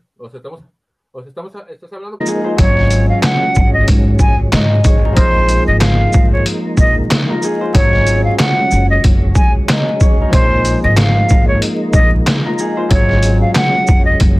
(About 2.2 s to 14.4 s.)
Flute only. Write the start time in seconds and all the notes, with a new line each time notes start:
2.58 C#5
3.09 F5
3.24 F#5
3.73 D#5
4.20 G#5
5.16 C5
5.67 D#5
5.81 F5
6.33 C#5
6.79 D#5
7.75 C#5
8.24 F5
8.39 F#5
8.90 D#5
9.36 G#5
10.32 C5
10.83 D#5
10.98 F5
11.48 C#5
11.93 D#5
12.90 C#5
13.41 F5
13.55 F#5
14.05 D#5